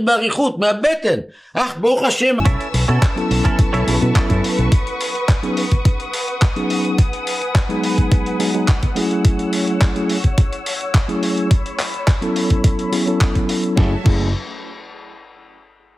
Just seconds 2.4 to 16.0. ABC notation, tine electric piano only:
X:1
M:4/4
L:1/16
Q:1/4=106
K:F#dor
V:1 name="Tine electric piano"
z4 z [F,B,CEA]4- [F,B,CEA] [F,B,CEG] [F,B,CEA]4- [F,B,CEA] | z4 z [F,B,CDG] z6 z [F,B,CDG]3 | z4 z [F,G,B,DG]4- [F,G,B,DG] [F,G,B,DG] [F,G,B,DG] z2 [F,A,CEG]2- | [F,A,CEG]4- [F,A,CEG] [F,A,CEG] z6 z [F,A,CEG]3 |
z4 z [F,B,CEA]4- [F,B,CEA] [F,B,CEG] [F,B,CEA]4- [F,B,CEA] | [F,A,CEG] z [F,A,CEG]2 z12 |]